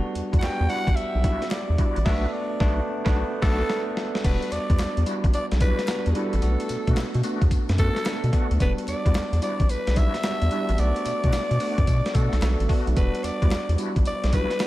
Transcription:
Already playing: G3 B3 D4 F#4
0.15 E2, closed hi-hat
0.32 E2 G3 D4 E4 F#4, kick, closed hi-hat
0.39 E2 G3 B3 D4 F#5, snare, clap
0.43 F#4 G5, closed hi-hat
0.60 E2
0.69 G3 D4 E4 F#4 F#5, open hi-hat
0.87 A1, kick, closed hi-hat
0.96 B1 E5, closed hi-hat
1.15 B1
1.24 G3 D4 E4 F#4, kick, closed hi-hat
1.42 snare, closed hi-hat
1.51 D5, snare, clap, closed hi-hat
1.69 E2
1.78 G3 D4 E4 F#4, kick, closed hi-hat
1.96 A1, closed hi-hat
2.05 B1 A3 B3 D4 F#4 E5, kick, snare, crash
2.13 F#4
2.29 D5 E5
2.60 B1 A3 B3 D4 F#4, kick, snare
3.05 B1 A3 B3 D4 F#4, kick, snare
3.42 B1 A3 B3 D4 F#4 A4, kick, snare, crash
3.70 snare
3.97 snare
4.15 snare
4.24 E1 G3 B3 D4 F#4 B4, kick, closed hi-hat, crash, tambourine
4.42 closed hi-hat
4.52 E2 D5, clap, closed hi-hat, tambourine
4.70 E2 G3 D4 E4 F#4, kick, closed hi-hat
4.79 E2, snare, clap, closed hi-hat, tambourine
4.97 E2, closed hi-hat
5.06 G3 D4 E4 F#4, closed hi-hat, tambourine
5.24 A1, kick, closed hi-hat
5.34 B1 D5, closed hi-hat, tambourine
5.51 B1, snare, closed hi-hat
5.60 G3 D4 E4 F#4 B4, kick, closed hi-hat, tambourine
5.79 snare, closed hi-hat
5.87 G3 B3 D4 F#4, snare, clap, closed hi-hat, tambourine
6.06 E2, closed hi-hat
6.11 G3 G#4
6.15 G3 B3 D4 E4 F#4 A4, closed hi-hat
6.33 A1, closed hi-hat
6.42 B1 A3 B3 D4 F#4, closed hi-hat, tambourine
6.60 closed hi-hat
6.69 B2, clap, closed hi-hat, tambourine
6.87 B2 A3 B3 D4 F#4, kick, closed hi-hat
6.96 B2, snare, clap, closed hi-hat, tambourine
7.14 B2, closed hi-hat
7.23 A3 B3 D4 F#4, closed hi-hat, tambourine
7.42 E2, kick, closed hi-hat
7.51 F#2, kick, closed hi-hat, tambourine
7.69 F#2, snare, closed hi-hat
7.78 A3 B3 D4 F#4 A4, kick, closed hi-hat, tambourine
7.96 snare, closed hi-hat
8.05 A3 B3 D4 A4, snare, clap, closed hi-hat, tambourine
8.24 B2, closed hi-hat
8.33 A3 B3 D4 F#4 A4, kick, closed hi-hat
8.51 D2, closed hi-hat
8.60 E1 G3 B3 D4 F#4 B4, kick, closed hi-hat, tambourine
8.78 closed hi-hat
8.87 E2 D5, clap, closed hi-hat, tambourine
9.05 E2 G3 D4 E4 F#4, kick, closed hi-hat
9.14 E2, snare, clap, closed hi-hat, tambourine
9.32 E2, closed hi-hat
9.42 G3 D4 E4 F#4 D5, closed hi-hat, tambourine
9.60 A1, kick, closed hi-hat
9.69 B1 B4, closed hi-hat, tambourine
9.87 B1, snare, closed hi-hat
9.96 G3 D4 E4 F#4 E5, kick, closed hi-hat, tambourine
10.14 snare, closed hi-hat
10.23 G3 B3 D4 F#4, snare, clap, closed hi-hat, tambourine
10.42 E2, closed hi-hat
10.51 G3 B3 D4 E4 F#4 G4, closed hi-hat
10.69 A1, closed hi-hat
10.78 B1 A3 B3 D4 F#4 D5, closed hi-hat, tambourine
10.96 closed hi-hat
11.05 B2, clap, closed hi-hat, tambourine
11.24 B2 A3 B3 D4 F#4, kick, closed hi-hat
11.33 B2, snare, clap, closed hi-hat, tambourine
11.51 B2, closed hi-hat
11.60 A3 B3 D4 F#4, open hi-hat, tambourine
11.78 F#2, kick, closed hi-hat
11.87 B2, kick, closed hi-hat, tambourine
12.06 snare, closed hi-hat
12.15 B2 A3 B3 D4 F#4 A4, kick, closed hi-hat, tambourine
12.33 B1, snare, closed hi-hat
12.42 B1 A3 B3 D4 F#4, snare, clap, closed hi-hat, tambourine
12.60 A1, closed hi-hat
12.69 A3 B3 D4 F#4 A4, kick, open hi-hat
12.87 B1, closed hi-hat
12.96 E1 G3 B3 D4 F#4 B4, kick, closed hi-hat, tambourine
13.15 closed hi-hat
13.23 E2 D5, clap, closed hi-hat, tambourine
13.42 E2 G3 D4 E4 F#4, kick, closed hi-hat
13.51 E2, snare, clap, closed hi-hat, tambourine
13.69 E2, closed hi-hat
13.78 G3 D4 E4 F#4, closed hi-hat, tambourine
13.96 A1, kick, closed hi-hat
14.05 B1 D5, closed hi-hat, tambourine
14.24 B1, snare, closed hi-hat
14.33 G3 D4 E4 F#4 B4, kick, closed hi-hat, tambourine
14.50 snare, closed hi-hat
14.60 G3 B3 D4 F#4, snare, clap, closed hi-hat, tambourine

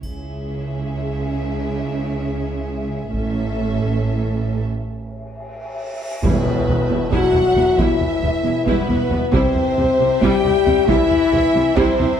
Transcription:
0.02 C#2 C#3 G#3 E4 G#4 E5, taiko, triangle
3.13 A1 A2 A3 C#4 A4 E5, taiko
3.80 taiko
4.68 cymbal swell
6.23 E1 E2 B2 G3 B3 E4 B4 E5, taiko, tam-tam, sub drop
6.46 taiko low
6.68 E1 E2 G3 B3, taiko low
6.89 E1 E2 G3 E4
7.11 E1 E2 F#3 G3 E4 F#4 F#5, taiko
7.33 E1 E2 G3 E4, taiko low
7.56 E1 E2 G3 B3, taiko low
7.77 E1 E2 E3 G3 E4 E5, taiko
8.01 taiko low
8.22 E1 E2 G3 B3, taiko low
8.45 E1 E2 G3 E4
8.66 E1 E2 B2 G3 B3 E4 B4, taiko
8.89 E1 E2 G3 E4, taiko low
9.10 E1 E2 G3 B3, taiko low
9.31 C2 C3 G3 C4 E4 C5 E5, taiko
9.55 taiko low
9.77 C2 C3 G3 C4, taiko low
9.99 C2 C3 G3 E4
10.22 C2 C3 G3 E4 G4 G5, taiko
10.44 C2 C3 G3 E4, taiko low
10.66 C2 C3 G3 C4, taiko low
10.88 C2 C3 E3 G3 E4 E5, taiko
11.11 taiko low
11.33 C2 C3 G3 C4, taiko low
11.55 C2 C3 G3 E4
11.76 C2 C3 G3 C4 E4 C5, taiko
11.99 C2 C3 G3 E4, taiko low

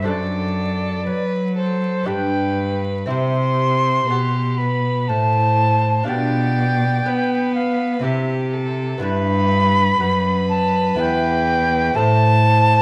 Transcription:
0.02 F#2 C4 D4 A4
0.07 F#2 A4 D5
1.06 F#3 B4
1.56 A4 C5
2.03 B3 D4 G4 G5
2.07 G2 B4
3.06 C3 C4 E4 G4 C5 C6
3.10 C3
4.10 B2 G4
4.58 B4 B5
5.08 A2 C5 A5
6.03 D4 F4 G4 D5 G5
6.08 B2
7.06 B3 B4
7.54 F5
7.99 C4 E4 G4
8.04 C3 G4 E5
8.53 A4
8.98 B3 E4 B4
9.02 G2 B4 B5
10.00 F#2 B4
10.49 A5
10.94 B3 E4 B4
10.98 E2 G5
11.93 C4 E4 A4 A5
11.98 A2 C5

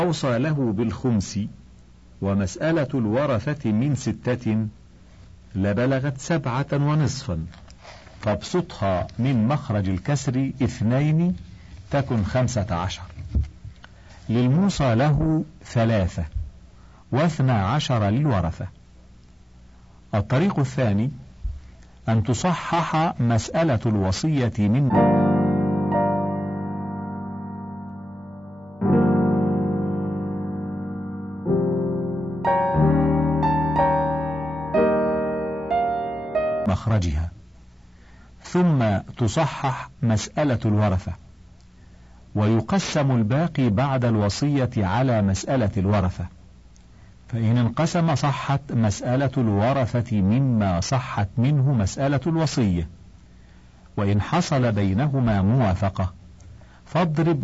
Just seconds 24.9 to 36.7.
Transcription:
24.91 G2 D3 F3 A#5
24.96 A#3 D5 F5
25.92 D5 F5 A#5
28.81 G2 D3
28.89 F3
28.93 A#3
31.45 C3 F3 G3
32.45 C#5 G5 A#5
32.74 D#2 D#3
32.81 G3 C#4
33.43 A5
33.76 C#5 G5 A#5
34.74 G3 A#3 D#4 G4 A#4 D#5
35.70 F5
36.35 D#5

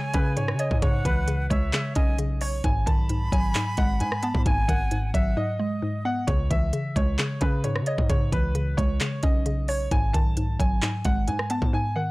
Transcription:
Already playing: C#3 E3 G#3 C#5 G#5
0.14 C#3 C#4 B4, kick, closed hi-hat
0.37 G#2 C#3 C#5, closed hi-hat
0.48 cross-stick
0.54 C#3
0.59 C#5 D#5, closed hi-hat
0.71 G#2, kick
0.82 C#3 C#5 F#5, kick, closed hi-hat
1.05 C#2 E3 B4, kick, closed hi-hat
1.28 C#3, closed hi-hat
1.50 C#2 G#3 C#5 E5, kick, closed hi-hat
1.73 C#3, clap, closed hi-hat
1.95 B1 C#4 D#5 G#5, kick, closed hi-hat
2.18 C#3, closed hi-hat
2.41 C#5, open hi-hat
2.64 G#1 G#2 G#5, kick, closed hi-hat
2.86 B1 D#3 A5 B5, kick, closed hi-hat
3.09 G#2, closed hi-hat
3.32 G#1 F#3 G#5, kick, closed hi-hat
3.55 G#2, clap, closed hi-hat
3.77 G#1 G#3 F#5, kick, closed hi-hat
4.00 G#2 G#5, closed hi-hat
4.12 cross-stick
4.23 B3 A5, closed hi-hat
4.35 G#2, kick
4.46 G#1 G#2 G#5, kick, closed hi-hat
4.68 G#1 D#3 F#5, kick, closed hi-hat
4.91 G#2, closed hi-hat
5.14 G#1 F#3 E5 F#5, kick, closed hi-hat
5.37 G#2 D#5
5.59 G#3 D#5
5.82 G#2
6.05 B3 F#5
6.27 C#2 C#3 C#5, kick, closed hi-hat
6.50 C#2 E3 E5, kick, closed hi-hat
6.73 C#3, closed hi-hat
6.96 C#2 G#3 C#5, kick, closed hi-hat
7.18 C#3, clap, closed hi-hat
7.41 C#3 C#4 B4, kick, closed hi-hat
7.64 G#2 C#3 C#5, closed hi-hat
7.76 cross-stick
7.81 C#3
7.86 C#5 D#5, closed hi-hat
7.98 G#2, kick
8.09 C#3 C#5, kick, closed hi-hat
8.32 C#2 E3 B4, kick, closed hi-hat
8.55 C#3, closed hi-hat
8.77 C#2 G#3 C#5, kick, closed hi-hat
9.00 C#3, clap, closed hi-hat
9.23 B1 C#4 D#5, kick, closed hi-hat
9.46 C#3, closed hi-hat
9.68 C#5, open hi-hat
9.91 G#1 G#2 G#5, kick, closed hi-hat
10.13 B1 D#3 A5, kick, closed hi-hat
10.37 G#2, closed hi-hat
10.59 G#1 F#3 G#5, kick, closed hi-hat
10.82 G#2, clap, closed hi-hat
11.05 G#1 G#3 F#5, kick, closed hi-hat
11.28 G#2 G#5, closed hi-hat
11.39 cross-stick
11.50 B3 A5, closed hi-hat
11.62 G#2, kick
11.73 G#2 G#5
11.96 D#3 F#5

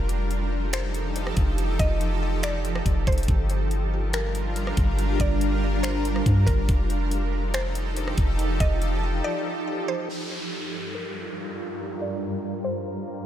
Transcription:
Already playing: F1 F3 D#4 G4 A4
0.09 closed hi-hat
0.31 closed hi-hat
0.73 C5, finger snap, closed hi-hat
0.94 closed hi-hat
1.16 closed hi-hat
1.27 cross-stick
1.37 F1, kick, closed hi-hat
1.58 closed hi-hat
1.79 F1 D#5, kick, closed hi-hat
2.01 closed hi-hat
2.43 D5, finger snap, closed hi-hat
2.65 closed hi-hat
2.75 cross-stick
2.86 F1, kick, closed hi-hat
3.07 F1 C5, kick, closed hi-hat
3.12 closed hi-hat
3.18 closed hi-hat
3.23 closed hi-hat
3.28 G1 G3 D4 F4 A#4, kick, closed hi-hat
3.50 closed hi-hat
3.71 closed hi-hat
4.13 A#4, finger snap, closed hi-hat
4.35 closed hi-hat
4.56 closed hi-hat
4.67 cross-stick
4.77 G1, kick, closed hi-hat
4.99 closed hi-hat
5.20 G1 D5, kick, closed hi-hat
5.41 closed hi-hat
5.83 C5, finger snap, closed hi-hat
6.05 closed hi-hat
6.16 cross-stick
6.26 G2, kick, closed hi-hat
6.46 G1 A#4, kick, closed hi-hat
6.69 F1 F3 D#4 G4 A4, kick, closed hi-hat
6.90 closed hi-hat
7.11 closed hi-hat
7.54 C5, finger snap, closed hi-hat
7.75 closed hi-hat
7.97 closed hi-hat
8.08 cross-stick
8.18 F1, kick, closed hi-hat
8.39 closed hi-hat
8.60 F1 D#5, kick, closed hi-hat
8.82 closed hi-hat
9.24 D5
9.88 C5
10.09 G2 G3 F4 A#4, downlifter
10.95 A#4
12.02 D5
12.64 C5

